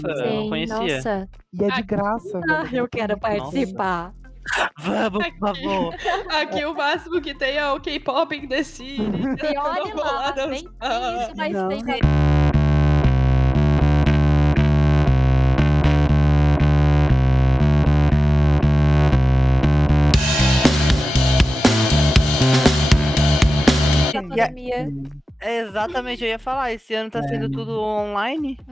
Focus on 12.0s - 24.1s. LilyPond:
<<
  \new Staff \with { instrumentName = "Fingered electric bass" } { \clef bass \time 4/4 \key c \dorian \tempo 4 = 118 d,4 d,4 c,4 d,8 d,8 | d,4 d,4 c,4 d,8 d,8 | d,4 d,4 c,4 d,8 d,8 | d,4 d,4 c,4 d,8 d,8 |
d,8 c,8 d,4 c,4 a,8 d,8 | d,8 c8 d,8 d,8 d,8 d,8 d,4 | }
  \new DrumStaff \with { instrumentName = "Drums" } \drummode { \time 4/4 r4 r4 r4 r4 | r4 r4 r4 r4 | r4 r4 r4 r4 | r4 r4 r4 r4 |
<cymc bd>8 cymc8 <cymc sn>8 <cymc bd sn>8 cymc8 <cymc bd>8 <cymc sn>8 cymc8 | <cymc bd>8 cymc16 sn16 <cymc sn>8 <cymc bd>8 cymc8 <cymc bd>8 <cymc sn>8 cymc8 | }
>>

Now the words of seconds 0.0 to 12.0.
muito legal. Sim, conhecia. nossa. E é de graça, Ah, eu quero Nossa. participar. Vamos, por favor. Aqui o máximo que tem é o K-pop in the city. E olha lá, nem tem isso mais Não, tem sim.